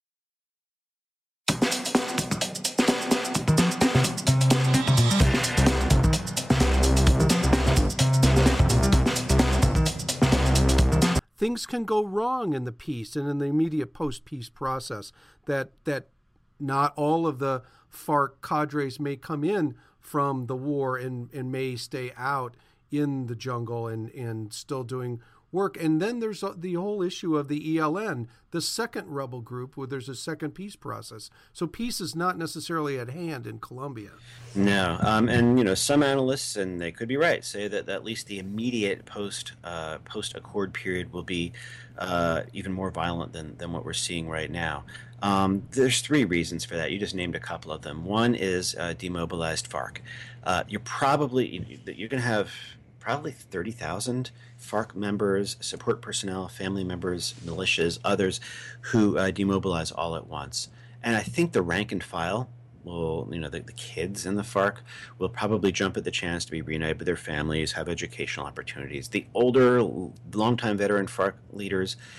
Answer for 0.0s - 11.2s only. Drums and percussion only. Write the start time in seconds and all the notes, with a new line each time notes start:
1.48 kick, closed hi-hat, shaker
1.62 snare, shaker
1.72 closed hi-hat, shaker
1.85 closed hi-hat, shaker
1.95 snare, closed hi-hat, shaker
2.08 shaker
2.18 kick, closed hi-hat, shaker
2.31 kick, shaker
2.41 closed hi-hat, shaker
2.55 shaker
2.65 closed hi-hat, shaker
2.78 snare, shaker
2.88 snare, closed hi-hat, shaker
3.01 shaker
3.11 snare, closed hi-hat, shaker
3.25 shaker
3.35 kick, closed hi-hat, shaker
3.48 kick, shaker
3.58 snare, closed hi-hat, shaker
3.71 shaker
3.81 snare, closed hi-hat, shaker
3.94 snare, shaker
4.04 kick, closed hi-hat, shaker
4.18 shaker
4.27 closed hi-hat, shaker
4.41 closed hi-hat, shaker
4.50 snare, closed hi-hat, shaker
4.64 shaker
4.74 kick, closed hi-hat, shaker
4.88 kick, shaker
4.97 closed hi-hat, shaker
5.11 shaker
5.20 kick, closed hi-hat, crash, shaker
5.34 snare, shaker
5.44 closed hi-hat, shaker
5.57 closed hi-hat, shaker
5.66 snare, closed hi-hat, shaker
5.81 shaker
5.90 kick, closed hi-hat, shaker
6.04 kick, shaker
6.13 closed hi-hat, shaker
6.27 shaker
6.37 closed hi-hat, shaker
6.50 snare, shaker
6.60 snare, closed hi-hat, shaker
6.74 shaker
6.83 closed hi-hat, shaker
6.97 closed hi-hat, shaker
7.07 kick, closed hi-hat, shaker
7.20 shaker
7.29 snare, closed hi-hat, shaker
7.43 shaker
7.53 snare, closed hi-hat, shaker
7.66 snare, shaker
7.77 kick, closed hi-hat, shaker
7.90 shaker
7.99 closed hi-hat, shaker
8.13 shaker
8.23 snare, closed hi-hat, shaker
8.36 snare, shaker
8.46 snare, closed hi-hat, shaker
8.59 kick, shaker
8.70 closed hi-hat, shaker
8.83 shaker
8.92 kick, closed hi-hat, shaker
9.06 snare, shaker
9.16 closed hi-hat, shaker
9.29 closed hi-hat, shaker
9.39 snare, closed hi-hat, shaker
9.53 shaker
9.63 kick, closed hi-hat, shaker
9.75 kick, shaker
9.86 closed hi-hat, shaker
9.99 shaker
10.09 closed hi-hat, shaker
10.22 snare, shaker
10.32 snare, closed hi-hat, shaker
10.46 shaker
10.55 closed hi-hat, shaker
10.69 closed hi-hat, shaker
10.78 kick, closed hi-hat, shaker
10.92 shaker
11.02 snare, closed hi-hat, shaker
11.15 shaker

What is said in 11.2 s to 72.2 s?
things can go wrong in the peace and in the immediate post peace process, that, that not all of the FARC cadres may come in from the war and, and may stay out in the jungle and, and still doing work. And then there's the whole issue of the ELN, the second rebel group, where there's a second peace process. So peace is not necessarily at hand in Colombia. No, um, and you know some analysts, and they could be right, say that at least the immediate post uh, post accord period will be uh, even more violent than than what we're seeing right now. Um, there's three reasons for that. You just named a couple of them. One is uh, demobilized FARC. Uh, you're probably you're going to have probably 30,000 FARC members, support personnel, family members, militias, others who uh, demobilize all at once. And I think the rank and file will, you know, the, the kids in the FARC will probably jump at the chance to be reunited with their families, have educational opportunities. The older, longtime veteran FARC leaders